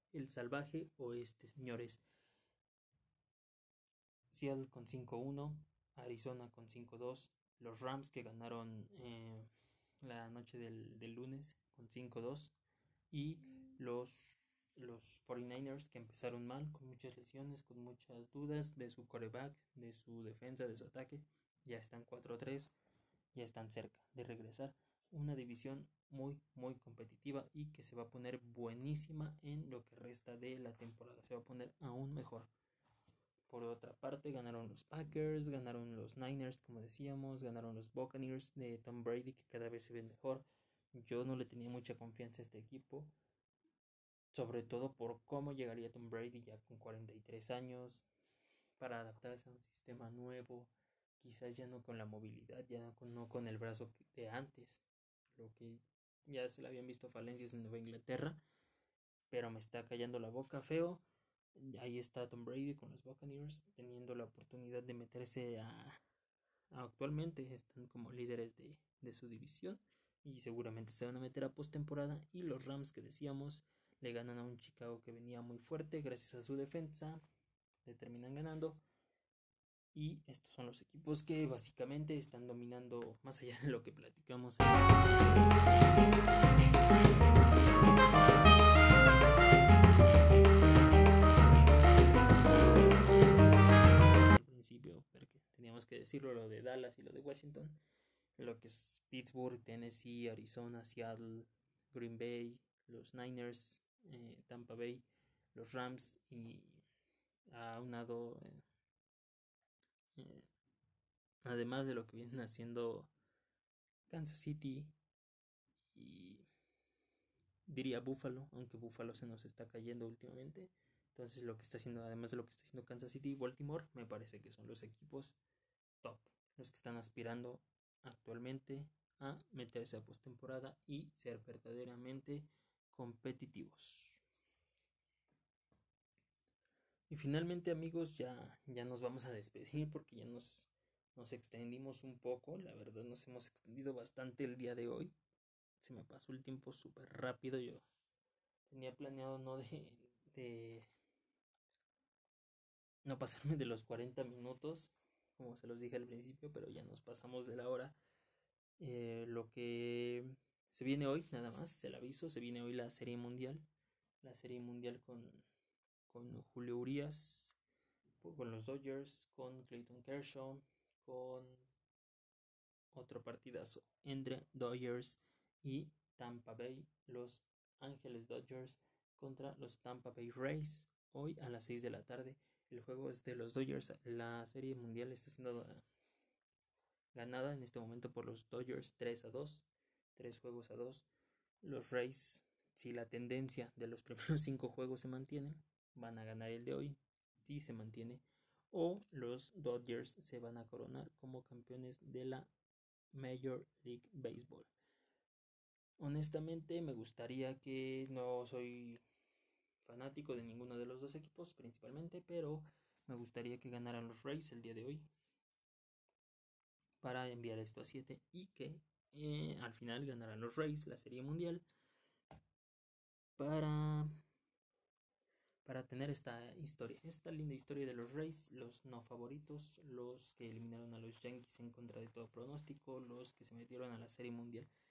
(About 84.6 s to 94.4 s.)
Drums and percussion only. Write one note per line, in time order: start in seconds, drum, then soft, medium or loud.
84.74 high conga soft
84.74 high timbale medium
84.74 short guiro medium
84.74 maracas soft
84.88 high bongo medium
84.88 high conga soft
84.88 low conga medium
84.88 high timbale medium
84.88 long guiro medium
84.88 maracas medium
85.04 high bongo soft
85.04 high conga soft
85.04 maracas soft
85.19 high bongo soft
85.19 low bongo medium
85.19 high conga soft
85.19 high timbale medium
85.19 low timbale medium
85.19 short guiro medium
85.19 maracas medium
85.35 high bongo soft
85.35 short guiro medium
85.35 maracas soft
85.50 high bongo medium
85.50 high conga soft
85.50 high timbale medium
85.50 long guiro medium
85.50 maracas medium
85.66 high bongo soft
85.66 high conga soft
85.66 maracas soft
85.81 high bongo medium
85.81 high conga medium
85.81 high timbale medium
85.81 short guiro medium
85.81 maracas medium
85.97 high conga soft
85.97 short guiro medium
85.97 maracas soft
86.12 high bongo medium
86.12 high conga soft
86.12 high timbale medium
86.12 long guiro medium
86.12 maracas medium
86.27 high bongo soft
86.27 high conga soft
86.27 high timbale medium
86.27 maracas soft
86.43 high bongo soft
86.43 low bongo medium
86.43 high conga medium
86.43 high timbale loud
86.43 short guiro medium
86.43 maracas medium
86.58 high bongo soft
86.58 high conga medium
86.58 short guiro medium
86.58 maracas soft
86.73 high bongo medium
86.73 high conga soft
86.73 high timbale medium
86.73 long guiro medium
86.73 maracas medium
86.89 high bongo soft
86.89 high conga soft
86.89 high timbale loud
86.89 maracas soft
87.05 high bongo medium
87.05 high conga loud
87.05 short guiro medium
87.05 maracas medium
87.20 high conga soft
87.20 high timbale medium
87.20 short guiro medium
87.20 maracas soft
87.35 high bongo loud
87.35 high conga soft
87.35 low conga medium
87.35 high timbale medium
87.35 long guiro medium
87.35 maracas medium
87.51 high conga soft
87.51 maracas soft
87.57 high bongo medium
87.66 low bongo medium
87.66 high conga soft
87.66 high timbale medium
87.66 low timbale medium
87.66 short guiro medium
87.66 maracas medium
87.81 high conga medium
87.81 short guiro medium
87.81 maracas soft
87.87 low bongo medium
87.97 high bongo medium
87.97 high conga soft
87.97 high timbale medium
87.97 long guiro medium
87.97 maracas medium
88.13 high bongo soft
88.13 high conga soft
88.13 maracas soft
88.28 high bongo medium
88.28 high conga medium
88.28 high timbale medium
88.28 short guiro medium
88.28 maracas medium
88.44 high conga soft
88.44 short guiro medium
88.44 maracas soft
88.59 high bongo medium
88.59 high conga soft
88.59 high timbale medium
88.59 long guiro medium
88.59 maracas medium
88.74 high bongo soft
88.74 high conga soft
88.74 high timbale medium
88.74 maracas soft
88.90 high bongo soft
88.90 low bongo medium
88.90 high conga medium
88.90 high timbale medium
88.90 short guiro medium
88.90 maracas medium
89.06 high bongo soft
89.06 high conga medium
89.06 short guiro medium
89.06 maracas soft
89.21 high bongo medium
89.21 high conga soft
89.21 high timbale medium
89.21 long guiro medium
89.21 maracas medium
89.36 high bongo soft
89.36 high conga soft
89.36 high timbale loud
89.36 maracas soft
89.52 high bongo medium
89.52 high conga medium
89.52 short guiro medium
89.52 maracas medium
89.68 high conga soft
89.68 high timbale medium
89.68 short guiro medium
89.68 maracas soft
89.83 high bongo medium
89.83 high conga soft
89.83 low conga medium
89.83 high timbale medium
89.83 long guiro medium
89.83 maracas medium
89.99 high bongo soft
89.99 high conga soft
89.99 low conga medium
89.99 maracas soft
90.14 high bongo soft
90.14 low bongo medium
90.14 high conga soft
90.14 high timbale medium
90.14 short guiro medium
90.14 maracas medium
90.29 high bongo soft
90.29 high conga medium
90.29 short guiro medium
90.29 maracas soft
90.45 high bongo medium
90.45 high conga soft
90.45 high timbale medium
90.45 long guiro medium
90.45 maracas medium
90.60 high bongo soft
90.60 high conga soft
90.60 maracas soft
90.75 high bongo medium
90.75 high conga medium
90.75 high timbale loud
90.75 short guiro medium
90.75 maracas medium
90.91 high conga soft
90.91 short guiro medium
90.91 maracas soft
91.06 high bongo medium
91.06 high conga soft
91.06 high timbale medium
91.06 long guiro medium
91.06 maracas medium
91.21 high bongo soft
91.21 high conga soft
91.21 high timbale medium
91.21 maracas soft
91.37 high bongo soft
91.37 low bongo medium
91.37 high conga medium
91.37 high timbale loud
91.37 low timbale medium
91.37 short guiro medium
91.37 maracas medium
91.52 high bongo soft
91.52 high conga medium
91.52 short guiro medium
91.52 maracas soft
91.67 high bongo medium
91.67 high conga soft
91.67 high timbale medium
91.67 long guiro medium
91.67 maracas medium
91.83 high bongo soft
91.83 high conga soft
91.83 high timbale loud
91.83 maracas soft
91.98 high bongo medium
91.98 high conga medium
91.98 short guiro medium
91.98 maracas medium
92.13 high bongo medium
92.13 high conga soft
92.13 high timbale medium
92.13 short guiro medium
92.13 maracas soft
92.29 low bongo medium
92.29 high conga soft
92.29 low conga medium
92.29 high timbale medium
92.29 long guiro medium
92.29 maracas medium
92.44 low bongo medium
92.44 high conga soft
92.44 high timbale medium
92.44 maracas soft
92.55 low timbale medium
92.60 high conga soft
92.60 short guiro medium
92.60 maracas medium
92.66 low timbale medium
92.76 low bongo loud
92.76 low timbale medium
92.76 short guiro medium
92.76 maracas soft
92.91 high bongo medium
92.91 high conga soft
92.91 high timbale medium
92.91 long guiro medium
92.91 maracas medium
93.06 high bongo soft
93.06 high conga soft
93.06 maracas soft
93.22 high bongo medium
93.22 high conga medium
93.22 high timbale medium
93.22 short guiro medium
93.22 maracas medium
93.37 high conga soft
93.37 short guiro medium
93.37 maracas soft
93.53 high bongo medium
93.53 high conga soft
93.53 high timbale medium
93.53 long guiro medium
93.53 maracas medium
93.68 high bongo soft
93.68 high conga soft
93.68 high timbale medium
93.68 maracas soft
93.83 high bongo soft
93.83 low bongo medium
93.83 high conga medium
93.83 high timbale medium
93.83 low timbale medium
93.83 short guiro medium
93.83 maracas medium
93.98 high bongo soft
93.98 high conga medium
93.98 short guiro medium
93.98 maracas soft
94.14 high bongo medium
94.14 high conga soft
94.14 high timbale medium
94.14 long guiro medium
94.14 maracas medium
94.29 high bongo soft
94.29 high conga soft
94.29 high timbale medium
94.29 maracas soft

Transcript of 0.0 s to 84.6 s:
El salvaje oeste, señores. Seattle con 5-1, Arizona con 5-2, los Rams que ganaron eh, la noche del, del lunes con 5-2 y los, los 49ers que empezaron mal, con muchas lesiones, con muchas dudas de su coreback, de su defensa, de su ataque, ya están 4-3, ya están cerca de regresar. Una división muy, muy competitiva y que se va a poner buenísima en lo que resta de la temporada. Se va a poner aún mejor. Por otra parte, ganaron los Packers, ganaron los Niners, como decíamos, ganaron los Buccaneers de Tom Brady, que cada vez se ven mejor. Yo no le tenía mucha confianza a este equipo, sobre todo por cómo llegaría Tom Brady ya con 43 años para adaptarse a un sistema nuevo, quizás ya no con la movilidad, ya no con, no con el brazo de antes, lo que ya se le habían visto falencias en Nueva Inglaterra, pero me está callando la boca feo. Ahí está Tom Brady con los Buccaneers teniendo la oportunidad de meterse a, actualmente están como líderes de, de, su división y seguramente se van a meter a postemporada y los Rams que decíamos le ganan a un Chicago que venía muy fuerte gracias a su defensa le terminan ganando. Y estos son los equipos que básicamente están dominando más allá de lo que platicamos